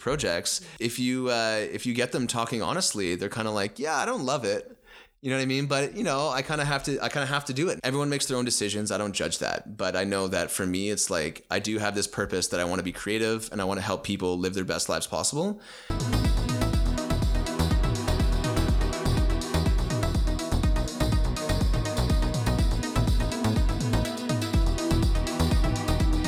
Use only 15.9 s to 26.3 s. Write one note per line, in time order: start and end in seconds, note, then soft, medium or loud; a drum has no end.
15.90 16.71 C3 medium
15.90 16.71 A3 medium
15.90 20.60 B3 medium
16.00 mid tom medium
16.00 open hi-hat loud
16.13 16.22 A1 medium
16.13 16.19 D#4 medium
16.13 closed hi-hat soft
16.13 tambourine medium
16.24 16.29 E4 medium
16.24 kick loud
16.24 closed hi-hat medium
16.24 tambourine medium
16.37 16.47 A1 medium
16.37 closed hi-hat soft
16.37 tambourine soft
16.49 16.56 D#4 medium
16.49 mid tom medium
16.49 open hi-hat loud
16.61 16.71 A1 medium
16.61 16.65 E4 medium
16.61 closed hi-hat soft
16.61 tambourine medium
16.73 20.60 E3 medium
16.73 16.77 E4 medium
16.73 20.60 F#4 medium
16.73 20.60 G4 medium
16.73 kick loud
16.73 closed hi-hat medium
16.73 tambourine medium
16.85 16.95 E1 medium
16.85 closed hi-hat soft
16.85 tambourine soft
16.98 17.05 D#4 medium
16.98 open hi-hat loud
17.10 17.20 E1 medium
17.10 17.14 E4 medium
17.10 closed hi-hat soft
17.10 mid tom loud
17.10 tambourine medium
17.22 kick loud
17.22 closed hi-hat medium
17.22 tambourine medium
17.35 17.44 E1 medium
17.35 17.41 D#4 medium
17.35 closed hi-hat soft
17.35 tambourine soft
17.46 17.51 E4 medium
17.46 open hi-hat loud
17.59 17.69 E2 medium
17.59 closed hi-hat soft
17.59 tambourine medium
17.71 17.78 D#4 medium
17.71 kick loud
17.71 closed hi-hat medium
17.71 tambourine medium
17.83 17.93 B1 medium
17.83 17.87 E4 medium
17.83 closed hi-hat soft
17.83 mid tom medium
17.83 tambourine soft
17.95 open hi-hat loud
18.08 18.17 E1 medium
18.08 18.14 D#4 medium
18.08 closed hi-hat soft
18.08 tambourine medium
18.19 18.24 E4 medium
18.19 kick loud
18.19 closed hi-hat medium
18.19 tambourine medium
18.32 18.42 E1 medium
18.32 closed hi-hat soft
18.32 tambourine soft
18.44 18.51 D#4 medium
18.44 mid tom medium
18.44 open hi-hat loud
18.56 18.66 E1 medium
18.56 18.60 E4 medium
18.56 closed hi-hat soft
18.56 tambourine medium
18.68 kick loud
18.68 closed hi-hat medium
18.68 tambourine medium
18.81 18.90 E1 medium
18.81 18.88 D#4 medium
18.81 closed hi-hat soft
18.81 tambourine soft
18.93 18.97 E4 medium
18.93 open hi-hat loud
19.05 19.15 E1 medium
19.05 closed hi-hat soft
19.05 mid tom loud
19.05 tambourine medium
19.17 19.24 D#4 medium
19.17 kick loud
19.17 closed hi-hat medium
19.17 tambourine medium
19.30 19.39 E1 medium
19.30 19.34 E4 medium
19.30 closed hi-hat soft
19.30 tambourine soft
19.41 open hi-hat loud
19.54 19.64 E2 medium
19.54 19.61 D#4 medium
19.54 closed hi-hat soft
19.54 tambourine medium
19.66 19.70 E4 medium
19.66 kick loud
19.66 closed hi-hat medium
19.66 tambourine medium
19.78 19.88 B1 medium
19.78 closed hi-hat soft
19.78 tambourine soft
19.90 19.97 D#4 medium
19.90 mid tom medium
19.90 open hi-hat loud
20.03 20.12 E1 medium
20.03 20.07 E4 medium
20.03 closed hi-hat soft
20.03 tambourine medium
20.14 kick loud
20.14 closed hi-hat medium
20.14 tambourine medium
20.27 20.37 E1 medium
20.27 20.34 D#4 medium
20.27 closed hi-hat soft
20.27 tambourine soft
20.39 20.43 E4 medium
20.39 open hi-hat loud
20.52 20.61 E1 medium
20.52 closed hi-hat soft
20.52 tambourine medium
20.63 22.57 D#3 medium
20.63 22.57 F#3 medium
20.63 26.27 B3 medium
20.63 20.70 D#4 medium
20.63 kick loud
20.63 closed hi-hat medium
20.63 tambourine medium
20.76 20.86 B1 medium
20.76 20.80 D#4 medium
20.76 closed hi-hat soft
20.76 tambourine soft
20.88 open hi-hat loud
21.00 21.10 B1 medium
21.00 21.07 D#4 medium
21.00 closed hi-hat soft
21.00 mid tom loud
21.00 tambourine medium
21.12 21.16 D#4 medium
21.12 kick loud
21.12 closed hi-hat medium
21.12 tambourine medium
21.24 21.34 B1 medium
21.24 closed hi-hat soft
21.24 tambourine soft
21.36 21.44 D#4 medium
21.36 open hi-hat loud
21.49 21.59 F#1 medium
21.49 21.53 D#4 medium
21.49 closed hi-hat soft
21.49 tambourine medium
21.61 kick loud
21.61 closed hi-hat medium
21.61 tambourine medium
21.74 21.83 A1 medium
21.74 21.80 D#4 medium
21.74 closed hi-hat soft
21.74 mid tom loud
21.74 tambourine soft
21.85 21.90 D#4 medium
21.85 open hi-hat loud
21.97 22.07 B1 medium
21.97 closed hi-hat soft
21.97 tambourine medium
22.10 22.17 D#4 medium
22.10 kick loud
22.10 closed hi-hat medium
22.10 tambourine medium
22.22 22.32 B1 medium
22.22 22.26 D#4 medium
22.22 closed hi-hat soft
22.22 tambourine soft
22.34 mid tom medium
22.34 open hi-hat loud
22.46 22.56 B1 medium
22.46 22.53 D#4 medium
22.46 closed hi-hat soft
22.46 tambourine medium
22.59 24.52 C3 medium
22.59 24.52 A3 medium
22.59 22.63 E4 medium
22.59 kick loud
22.59 closed hi-hat medium
22.59 tambourine medium
22.71 22.81 A1 medium
22.71 closed hi-hat soft
22.71 tambourine soft
22.83 22.90 D#4 medium
22.83 open hi-hat loud
22.96 23.05 A1 medium
22.96 23.00 E4 medium
22.96 closed hi-hat soft
22.96 mid tom loud
22.96 tambourine medium
23.07 kick loud
23.07 closed hi-hat medium
23.07 tambourine medium
23.20 23.29 A1 medium
23.20 23.27 D#4 medium
23.20 closed hi-hat soft
23.20 tambourine soft
23.32 23.36 E4 medium
23.32 open hi-hat loud
23.44 23.54 A2 medium
23.44 closed hi-hat soft
23.44 tambourine medium
23.56 23.63 D#4 medium
23.56 kick loud
23.56 closed hi-hat medium
23.56 tambourine medium
23.69 23.78 G1 medium
23.69 23.73 E4 medium
23.69 closed hi-hat soft
23.69 tambourine soft
23.81 mid tom medium
23.81 open hi-hat loud
23.93 24.03 A1 medium
23.93 24.00 D#4 medium
23.93 closed hi-hat soft
23.93 tambourine medium
24.05 24.09 E4 medium
24.05 closed hi-hat medium
24.05 tambourine medium
24.17 closed hi-hat soft
24.17 tambourine soft
24.29 24.36 D#4 medium
24.29 mid tom medium
24.29 open hi-hat loud
24.42 24.46 E4 medium
24.42 closed hi-hat soft
24.42 tambourine medium
24.53 26.27 E3 medium
24.53 24.58 E4 medium
24.53 25.17 E4 loud
24.53 26.27 F#4 medium
24.53 26.27 G4 medium
24.53 kick loud
24.53 closed hi-hat medium
24.53 tambourine medium
24.66 24.76 E1 medium
24.66 closed hi-hat soft
24.66 tambourine soft
24.78 24.85 D#4 medium
24.78 open hi-hat loud
24.91 25.00 E1 medium
24.91 24.95 E4 medium
24.91 closed hi-hat soft
24.91 mid tom medium
24.91 tambourine medium
25.02 kick loud
25.02 closed hi-hat medium
25.02 tambourine medium
25.15 25.25 E1 medium
25.15 25.22 D#4 medium
25.15 closed hi-hat soft
25.15 tambourine soft
25.27 26.27 D#4 loud
25.27 25.31 E4 medium
25.27 open hi-hat loud
25.39 25.49 E2 medium
25.39 closed hi-hat soft
25.39 tambourine medium
25.51 25.58 D#4 medium
25.51 kick loud
25.51 closed hi-hat medium
25.51 tambourine medium
25.64 25.73 B1 medium
25.64 25.68 E4 medium
25.64 closed hi-hat soft
25.64 mid tom medium
25.64 tambourine soft
25.76 open hi-hat loud
25.88 25.98 E1 medium
25.88 25.95 D#4 medium
25.88 closed hi-hat soft
25.88 tambourine medium
26.00 26.04 E4 medium
26.00 kick loud
26.00 closed hi-hat medium
26.00 tambourine medium
26.13 26.22 E1 medium
26.13 closed hi-hat soft
26.13 tambourine soft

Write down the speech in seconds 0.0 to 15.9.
projects if you uh, if you get them talking honestly they're kind of like yeah i don't love it You know what I mean? But you know, I kind of have to I kind of have to do it. Everyone makes their own decisions. I don't judge that. But I know that for me it's like I do have this purpose that I want to be creative and I want to help people live their best lives possible.